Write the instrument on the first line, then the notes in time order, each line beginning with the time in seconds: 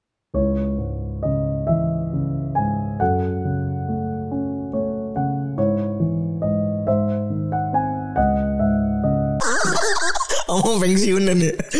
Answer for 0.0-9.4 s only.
grand piano
0.34 C#2 E4 C#5
0.78 G#2
1.23 C#3 D#5
1.67 E3 E5
2.13 C#3
2.55 G#2 G#5
3.00 F#2 A4 F#5
3.45 C#3
3.88 A3
4.31 C#4
4.73 A3 C#5
5.16 C#3 F#5
5.57 G#2 E4 C#5
6.00 E3
6.42 G#2 D#5
6.87 G#2 C5 E5
7.30 D#3
7.52 F#5
7.73 C4 G#5
8.16 C#2 D#5 F#5
8.59 G#2 E5
9.04 C#3 D#5